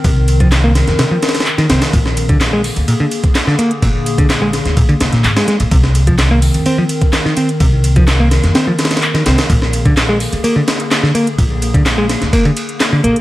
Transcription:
<<
  \new Staff \with { instrumentName = "Ambient pad" } { \time 4/4 \key bes \mixolydian \tempo 4 = 127 << { <ees bes'>1 | <d aes'>1~ | <d aes'>1 | <ees bes'>1~ |
<ees bes'>1 | <d aes'>1~ | <d aes'>1 | } \\ { c'1 | bes1~ | bes1 | c'1 |
bes1~ | bes1~ | bes1 | } >> }
  \new Staff \with { instrumentName = "Picked electric bass" } { \clef bass \time 4/4 \key bes \mixolydian c16 r8 f16 r16 bes16 r8 c16 f16 r8. ees16 c'16 r16 | bes,16 r8 d16 r16 aes16 r8 bes,16 d16 r8. d16 bes16 r16 | bes,16 r8 d16 r16 aes16 r8 bes,16 d16 r16 bes,16 r16 aes16 aes16 r16 | c16 r8 f16 r16 bes16 r8 c'16 f16 r8. ees16 c'16 r16 |
c16 r8 f16 r16 bes16 r8 c'16 f16 r8. ees16 c'16 r16 | bes,16 r8 d16 r16 aes16 r8 bes16 d16 r8. d16 bes16 r16 | bes,16 r8 d16 r16 aes16 r8 bes16 d16 r8. d16 bes16 r16 | }
  \new Staff \with { instrumentName = "Upright bass" } { \clef bass \time 4/4 \key bes \mixolydian c,4. r16 f,16 r4. c,16 r16 | bes,,4. r16 d,16 r2 | bes,,4. r16 d,16 r8 f,,16 r16 aes,,16 r8 bes,,16 | c,4. r16 f,16 r2 |
c,4. r16 f,16 r4. c,16 r16 | bes,,4. r16 d,16 r2 | bes,,4. r16 d,16 r4. bes,,16 r16 | }
  \new DrumStaff \with { instrumentName = "Drums" } \drummode { \time 4/4 <hh bd cymr>8 <hh cymr>16 <hh bd>16 <hc hh cymr sn>8 <hh cymr sn>16 <hh sn>16 <hh cymr sn>8 <hh cymr sn>32 <cymr sn>32 <hh cymr sn>32 <cymr sn>32 <hc hh>16 <cymr sn>16 <hh cymr sn>16 <hh cymr sn>16 | <hh bd cymr>16 sn16 <hh cymr>16 <hh bd>16 <hc hh cymr sn>8 <hh hho>16 <hh cymr>16 <hh cymr>8 <hh cymr>16 <hh bd>16 <hc hh cymr sn>16 sn16 <hh cymr>16 hh16 | <hh bd cymr>8 <hh cymr>16 <hh bd>16 <hc hh cymr sn>8 <hh cymr sn>16 <hh sn>16 <hh bd cymr>16 cymr16 <hh cymr sn>16 <hh sn>16 <hc hh cymr>16 <cymr sn>16 <hh sn>16 <hh cymr>16 | <hh bd cymr>16 sn16 <hh cymr>16 <hh bd>16 <hc hh cymr sn>8 <hh hho>16 <hh cymr>16 <hh cymr>8 <hh cymr>16 <hh bd>16 <hc hh cymr sn>16 sn16 <hh cymr>16 hh16 |
<hh bd cymr>8 <hh cymr>16 <hh bd>16 <hc hh cymr sn>8 <hh cymr sn>16 <hh sn>16 <hh cymr sn>8 <hh cymr sn>32 <cymr sn>32 <hh cymr sn>32 <cymr sn>32 <hc hh>16 <cymr sn>16 <hh cymr sn>16 <hh cymr sn>16 | <hh bd cymr>16 sn16 <hh cymr>16 <hh bd>16 <hc hh cymr sn>8 <hh hho>16 <hh cymr>16 <hh cymr>8 <hh cymr sn>16 hh16 <hc hh cymr sn>16 sn16 <hh cymr>16 hh16 | <hh bd cymr>8 <hh cymr>16 <hh bd>16 <hc hh cymr sn>8 <hh cymr sn>16 <hh sn>16 <hh bd cymr>16 cymr16 <hh cymr>16 hh16 <hc hh cymr sn>8 hh16 hh16 | }
>>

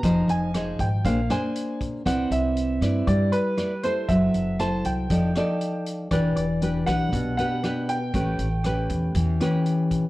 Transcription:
<<
  \new Staff \with { instrumentName = "Grand piano" } { \time 4/4 \key c \lydian \tempo 4 = 118 bes''8 aes''4 g''8 f''8 aes''4 r8 | fis''8 e''4. d''8 b'4 c''8 | e''4 a''8 g''2 r8 | d''8 d''4 fis''4 fis''4 g''8~ |
g''2.~ g''8 r8 | }
  \new Staff \with { instrumentName = "Nylon-string guitar" } { \time 4/4 \key c \lydian << { <ees' aes' c''>4 <ees' aes' c''>8 r8 <d' aes' c''>8 <d' aes' c''>4. | <e' b' d''>4. <e' b' d''>4. <e' b' d''>8 <e' a' c''>8~ | <e' a' c''>4 <e' a' c''>4 <ees' a' d''>8 <ees' a' d''>4. | <d' g' b'>8 r8 <d' g' b'>8 <d' g' b'>4 <d' g' b'>8 <d' g' b'>8 r8 |
<cis' g' b'>8 r8 <cis' g' b'>4. <cis' g' b'>4. | } \\ { f2 bes2 | c'2 g2 | fis2 f2 | e2 b,2 |
a2 e2 | } >> }
  \new Staff \with { instrumentName = "Upright bass" } { \clef bass \time 4/4 \key c \lydian f,,8 f,,4 aes,,8 bes,,8 r4. | c,8 c,4 g,8 g,8 r4. | fis,,8 fis,,4 c,8 f,,8 r4. | e,,8 e,,4 b,,8 b,,8 r4. |
a,,8 a,,4 e,8 e,8 r4. | }
  \new DrumStaff \with { instrumentName = "Drums" } \drummode { \time 4/4 <hh bd>8 hh8 <hh ss>8 <hh bd>8 <hh bd>8 <hh ss>8 hh8 <hh bd>8 | <hh bd ss>8 hh8 hh8 <hh ss>8 <hh bd>8 hh8 <hh ss>8 hh8 | <hh bd>8 hh8 <hh ss>8 hh8 <hh bd>8 <hh ss>8 hh8 hh8 | <hh bd ss>8 hh8 hh8 <hh ss>8 <hh bd>8 hh8 <hh ss>8 hh8 |
<hh bd>8 hh8 <hh ss>8 <hh bd>8 <hh bd>8 <hh ss>8 hh8 <hh bd>8 | }
>>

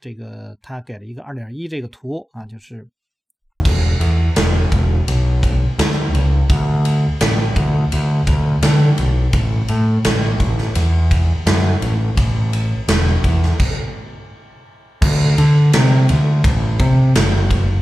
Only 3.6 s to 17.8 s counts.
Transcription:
<<
  \new Staff \with { instrumentName = "Picked electric bass" } { \clef bass \time 4/4 \key a \mixolydian \tempo 4 = 84 e,,8 e,8 e,,8 e,,8 b,,4 d,8 cis,8 | d,4 a,,8 d,8 d,8 d,8 d8 b,,8 | a,,8 a,8 a,,8 a,,8 e,4 fis,8 a,,8 | a,,4 e,,8 e,8 r2 |
\key d \mixolydian d,8 d8 c8 d,8 a,,8 c8 fis,,4 | }
  \new DrumStaff \with { instrumentName = "Drums" } \drummode { \time 4/4 <cymc bd>8 cymr8 <cymr sn>8 <bd cymr>8 cymr8 <bd cymr>8 <cymr sn>8 cymr8 | <bd cymr>8 cymr8 <cymr sn>8 <bd cymr>8 cymr8 <bd cymr>8 <cymr sn>8 cymr8 | <bd cymr>8 cymr8 <cymr sn>8 <bd cymr>16 sn16 cymr8 <bd cymr>8 <cymr sn>8 cymr8 | <bd cymr>8 cymr8 <cymr sn>8 <bd cymr>16 sn16 <cymc bd>4 r4 |
<cymc bd>8 cymr8 <cymr sn>8 cymr8 <bd cymr>8 <bd cymr>8 <cymr sn>8 <bd cymr>8 | }
>>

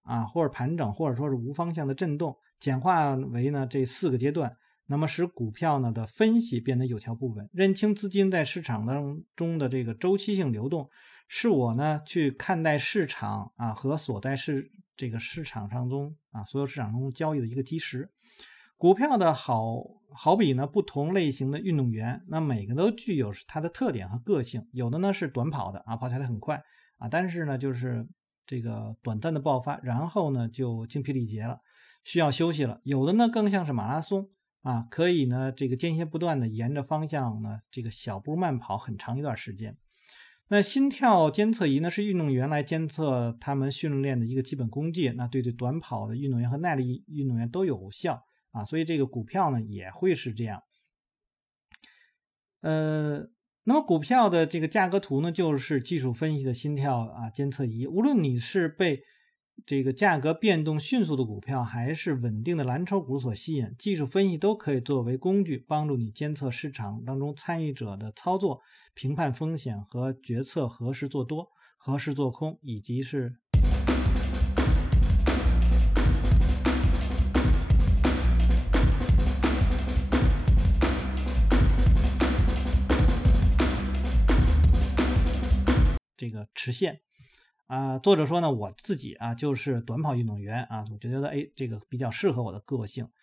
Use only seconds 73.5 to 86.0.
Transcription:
<<
  \new Staff \with { instrumentName = "Sub bass" } { \clef bass \time 4/4 \key g \minor \tempo 4 = 173 c,2~ c,8 c,8 r4 | c,4. bes,,4 g,,4. | c,2~ c,8 c,8 r4 | c,4. bes,,4 r16 g,,8. r8 |
c,2~ c,8 c,8 r4 | c,4. c,4 g,,4. | c,2~ c,8 c,8 r4 | c,4. c,4 g,,4 d,8 |
c,2~ c,8 c,8 r4 | }
  \new DrumStaff \with { instrumentName = "Drums" } \drummode { \time 4/4 <hh bd>16 sn16 <hh sn>8 <hh sn>16 sn16 <hh bd>16 sn16 hh16 sn16 hh8 <hh sn>16 <bd sn>16 hh16 hh16 | <hh bd>16 sn16 <hh bd>16 hh16 <hh hho sn>16 sn16 hh8 hh16 sn16 hh8 <hh sn>16 <hh bd>16 hh16 <hh sn>16 | <hh bd>16 sn16 <hh sn>8 <hh sn>16 sn16 <hh bd>16 sn16 hh16 sn16 hh8 <hh sn>16 <bd sn>16 hh16 hh16 | <hh bd>16 sn16 <hh bd>16 hh16 <hh hho sn>16 sn16 hh8 hh16 sn16 hh8 <hh sn>16 <hh bd>16 hh16 <hh sn>16 |
<hh bd>16 sn16 <hh sn>8 <hh sn>16 sn16 <hh bd>16 sn16 hh16 sn16 hh8 <hh sn>16 <bd sn>16 hh16 hh16 | <hh bd>16 sn16 <hh bd>16 hh16 <hh hho sn>16 sn16 hh8 hh16 sn16 hh8 <hh sn>16 <hh bd>16 hh16 <hh sn>16 | <hh bd>16 sn16 <hh sn>8 <hh sn>16 sn16 <hh bd>16 sn16 hh16 sn16 hh8 <hh sn>16 <bd sn>16 <hh sn>16 hh16 | <hh bd sn>16 sn16 <hh bd>16 hh16 <hh hho sn>16 <hh sn>16 hh16 hh16 hh16 sn16 hh8 <hh sn>16 <bd sn>16 <hh sn>16 hh16 |
<hh bd>16 sn16 <hh sn>8 <hh sn>16 sn16 <hh bd>16 sn16 hh16 sn16 hh8 <hh sn>16 <bd sn>16 hh16 hh16 | }
>>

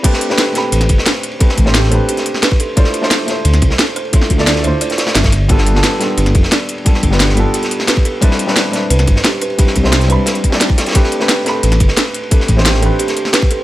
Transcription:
<<
  \new Staff \with { instrumentName = "Kalimba" } { \time 4/4 \key a \minor \tempo 4 = 176 g'8 r8 b'8 a'8 b'8 r8 c''8 r8 | a'8 r8 g'8 a'8 g'8 r8 b'8 a'8 | d''8 r8 e''8 r8 c''8 r8 a'8 c''8 | a'8 r8 d''8 c''8 d''8 r8 e''8 r8 |
g'8 r8 b'8 a'8 b'8 r8 d''8 r8 | a'8 r8 g'8 a'8 g'8 r8 b'8 a'8 | c''8 r8 d''8 r8 b'8 r8 g'8 b'8 | g'8 r8 c''8 b'8 c''8 r8 d''8 r8 |
g'8 r8 b'8 a'8 b'8 r8 c''8 r8 | a'8 r8 g'8 a'8 g'8 r8 b'8 a'8 | }
  \new Staff \with { instrumentName = "Grand piano" } { \time 4/4 \key a \minor <a c' d' g' b'>8. <a c' d' g' b'>16 r8 <a c' d' g' b''>2~ <a c' d' g' b''>8 | <a c' d' g' b'>8. <a c' d' g' c''>8. <a c' d' g' b'>2~ <a c' d' g' b'>8 | <a d' e' f' c''>8. <a d' e' f' c''>16 r8 <a d' e' f' c''>2~ <a d' e' f' c''>8 | <a d' e' f' c''>8. <a d' e' f' d''>8. <a d' e' f' c''>2 r8 |
<g b d' f' a'>8. <g b d' f' a'>16 r8 <g b d' f' a'>2~ <g b d' f' a'>8 | <g b d' f' a'>8. <g b d' f' b'>8. <g b d' f' a'>2~ <g b d' f' a'>8 | <g c' d' e' b'>8. <g c' d' e' b'>16 r8 <g c' d' e' b'>2~ <g c' d' e' b'>8 | <g c' d' e' b'>8. <g c' d' e' c''>8. <g c' d' e' b''>4~ <g c' d' e' b''>16 <g c' d' e' d''>4~ <g c' d' e' d''>16 |
<a c' d' g' b'>8. <a c' d' g' b'>16 r8 <a c' d' g' b''>2~ <a c' d' g' b''>8 | <a c' d' g' b'>8. <a c' d' g' c''>8. <a c' d' g' b'>2~ <a c' d' g' b'>8 | }
  \new Staff \with { instrumentName = "Detuned saw bass" } { \clef bass \time 4/4 \key a \minor r2 a,,8 g,,8 r4 | r8 a,,4 a,,8 r2 | r2 d,8 c,8 r4 | r8 d,4 d,8 r4 g,,4~ |
g,,4 r4 g,,8 f,,8 r4 | r8 g,,4 g,,8 r2 | r2 c,8 g,,8 r4 | r8 c,4 c,8 r2 |
r2 a,,8 g,,8 r4 | r8 a,,4 a,,8 r2 | }
  \new DrumStaff \with { instrumentName = "Drums" } \drummode { \time 4/4 <cymc hh bd cymr>16 sn16 <hh cymr>16 sn16 <hh cymr sn>8 <hh cymr sn>8 <hh cymr>16 <hh cymr sn>16 <hh bd cymr>16 sn16 <hh cymr sn>8 <hh cymr>16 cymr16 | <hh bd cymr>16 sn16 <hh bd cymr>16 sn16 <hh cymr sn>16 sn16 <hh cymr>8 <hh cymr>16 <hh sn>16 <hh cymr>16 sn16 <hh cymr sn>16 bd16 <hh cymr>8 | <hh bd cymr>16 sn16 <hh cymr>16 sn16 <hh cymr sn>8 <hh cymr sn>8 <hh cymr>16 <hh cymr sn>16 <hh bd cymr>16 sn16 <hh cymr sn>8 <hh cymr>16 cymr16 | <hh bd cymr>16 sn16 <hh bd cymr>16 sn16 <hh cymr sn>16 sn16 <hh cymr>8 <hh cymr>16 <hh sn>16 <hh cymr sn>16 <cymr sn>16 <hh cymr sn>16 <bd cymr sn>16 <hh cymr sn>8 |
<hh bd cymr>16 sn16 <hh cymr>16 sn16 <hh cymr sn>8 <hh cymr sn>8 <hh cymr>16 <hh cymr sn>16 <hh bd cymr>16 sn16 <hh cymr sn>8 <hh cymr>16 cymr16 | <hh bd cymr>16 sn16 <hh bd cymr>16 sn16 <hh cymr sn>16 sn16 <hh cymr>8 <hh cymr>16 <hh sn>16 <hh cymr>16 sn16 <hh cymr sn>16 bd16 <hh cymr>8 | <hh bd cymr>16 sn16 <hh cymr>16 sn16 <hh cymr sn>8 <hh cymr sn>8 <hh cymr>16 <hh cymr sn>16 <hh bd cymr>16 sn16 <hh cymr sn>8 <hh cymr>16 cymr16 | <hh bd cymr>16 sn16 <hh bd cymr>16 sn16 <hh cymr sn>16 <hh sn>16 <hh cymr>8 <hh cymr sn>16 hh16 <hh bd cymr>16 <cymr sn>16 <hh sn>16 <bd cymr>16 <hh cymr sn>16 <hh cymr sn>32 <cymr sn>32 |
<hh bd cymr>16 sn16 <hh cymr>16 sn16 <hh cymr sn>8 <hh cymr sn>8 <hh cymr>16 <hh cymr sn>16 <hh bd cymr>16 sn16 <hh cymr sn>8 <hh cymr>16 cymr16 | <hh bd cymr>16 sn16 <hh bd cymr>16 sn16 <hh cymr sn>16 sn16 <hh cymr>8 <hh cymr>16 <hh sn>16 <hh cymr>16 sn16 <hh cymr sn>16 bd16 <hh cymr>8 | }
>>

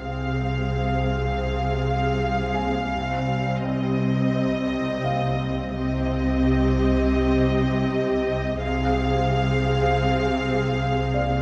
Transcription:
<<
  \new Staff \with { instrumentName = "Felt piano" } { \time 4/4 \key c \minor \tempo 4 = 84 r2. r8 aes''8~ | aes''2~ aes''8 r8 f''4~ | f''2 r2 | r2. r8 d''8 | }
  \new Staff \with { instrumentName = "Violin section" } { \time 4/4 \key c \minor f''1~ | f''4 ees''2. | ees''1 | f''1 | }
  \new Staff \with { instrumentName = "Viola section" } { \time 4/4 \key c \minor <c' aes'>1 | <g c'>1 | <c' g'>1 | <c' aes'>1 | }
  \new Staff \with { instrumentName = "Cello section" } { \clef bass \time 4/4 \key c \minor c1 | c1 | c1 | c1 | }
  \new Staff \with { instrumentName = "Double bass section" } { \clef bass \time 4/4 \key c \minor c,1 | c,1 | c,1 | c,1 | }
>>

